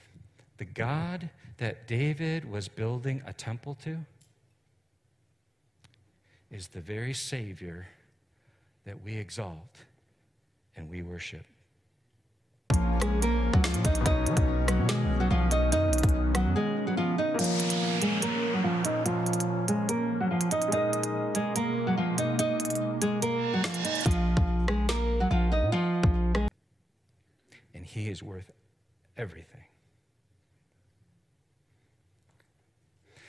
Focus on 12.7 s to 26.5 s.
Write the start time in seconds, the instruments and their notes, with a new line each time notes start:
Already playing: nylon-string guitar F3 F4, ambient pad F3 A#3 C#4, grand piano A#3 A#4 C#5 F5
12.70 808-style bass A#1, kick, closed hi-hat
13.01 nylon-string guitar G#3 G#4, cross-stick, closed hi-hat
13.22 nylon-string guitar A#3 A#4, closed hi-hat
13.53 808-style bass C#2, nylon-string guitar F#3 F#4, kick
13.64 nylon-string guitar F3 F4, snare
13.74 808-style bass A#2, closed hi-hat
13.85 808-style bass A#1, nylon-string guitar D#4 D#5, kick, closed hi-hat
13.95 closed hi-hat
14.01 grand piano B2 B3
14.06 808-style bass B1, ambient pad D#3 B3, nylon-string guitar D#4 D#5, grand piano D#4, kick, closed hi-hat
14.10 grand piano C#5
14.26 808-style bass F#3, closed hi-hat
14.37 808-style bass B1, kick, closed hi-hat
14.68 nylon-string guitar F#3 F#4, cross-stick, closed hi-hat
14.78 808-style bass B2
14.89 nylon-string guitar G#3 G#4, snare, closed hi-hat
15.05 808-style bass B1
15.20 nylon-string guitar F#3 F#4
15.30 808-style bass B1, nylon-string guitar F3 F4
15.51 nylon-string guitar D#4 D#5, closed hi-hat
15.72 808-style bass F#2, nylon-string guitar D#4 D#5, closed hi-hat
15.88 808-style bass B1
15.93 closed hi-hat
15.98 closed hi-hat
16.03 808-style bass B1, kick, closed hi-hat
16.09 closed hi-hat
16.35 nylon-string guitar F#3 F#4, cross-stick, closed hi-hat
16.45 808-style bass F#2
16.56 nylon-string guitar G#3 G#4
16.87 nylon-string guitar F#3 F#4
16.97 nylon-string guitar F3 F4
17.18 nylon-string guitar D#4 D#5
17.34 grand piano A#3 A#4
17.39 ambient pad A#2 F3 C#4, nylon-string guitar F3 F4, grand piano C#5, closed hi-hat, downlifter
17.43 grand piano F5, closed hi-hat
17.60 closed hi-hat
17.70 closed hi-hat
18.01 nylon-string guitar G#3 G#4, closed hi-hat
18.22 nylon-string guitar A#3 A#4, closed hi-hat
18.53 nylon-string guitar F#3 F#4
18.64 nylon-string guitar F3 F4
18.85 nylon-string guitar D#4 D#5, closed hi-hat
19.06 nylon-string guitar F3 F4, closed hi-hat
19.26 closed hi-hat
19.33 closed hi-hat
19.40 closed hi-hat
19.68 nylon-string guitar G#3 G#4, closed hi-hat
19.89 nylon-string guitar A#3 A#4, closed hi-hat
20.20 nylon-string guitar F#3 F#4
20.31 nylon-string guitar F3 F4
20.41 closed hi-hat
20.51 nylon-string guitar D#4 D#5, closed hi-hat
20.62 closed hi-hat
20.68 grand piano G#3 G#4
20.72 ambient pad B2 G#3 A#3, nylon-string guitar D#4 D#5, grand piano A#4, closed hi-hat
20.77 grand piano D#5
20.93 closed hi-hat
21.03 closed hi-hat
21.35 nylon-string guitar G#3 G#4, closed hi-hat
21.56 nylon-string guitar A#3 A#4, closed hi-hat
21.87 nylon-string guitar F#3 F#4
21.97 nylon-string guitar F3 F4
22.18 nylon-string guitar D#4 D#5, closed hi-hat
22.39 nylon-string guitar D#4 D#5, closed hi-hat
22.60 closed hi-hat
22.65 closed hi-hat
22.70 closed hi-hat
22.75 closed hi-hat
23.01 nylon-string guitar G#3 G#4, closed hi-hat
23.22 nylon-string guitar A#3 A#4, closed hi-hat, reverse cymbal
23.53 nylon-string guitar F#3 F#4
23.64 nylon-string guitar F3 F4, snare
23.74 closed hi-hat
23.85 nylon-string guitar D#4 D#5, closed hi-hat
23.95 closed hi-hat
24.01 closed hi-hat
24.05 808-style bass A#1, nylon-string guitar F3 F4, kick, closed hi-hat
24.11 closed hi-hat
24.37 808-style bass A#1, kick
24.68 nylon-string guitar G#3 G#4, cross-stick
24.89 nylon-string guitar A#3 A#4, snare
25.20 nylon-string guitar F#3 F#4
25.31 808-style bass A#1, nylon-string guitar F3 F4
25.52 nylon-string guitar D#4 D#5
25.62 808-style bass A#2
25.72 nylon-string guitar F3 F4
26.03 808-style bass A#1, kick
26.35 nylon-string guitar G#3 G#4, cross-stick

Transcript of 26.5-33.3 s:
And He is worth everything.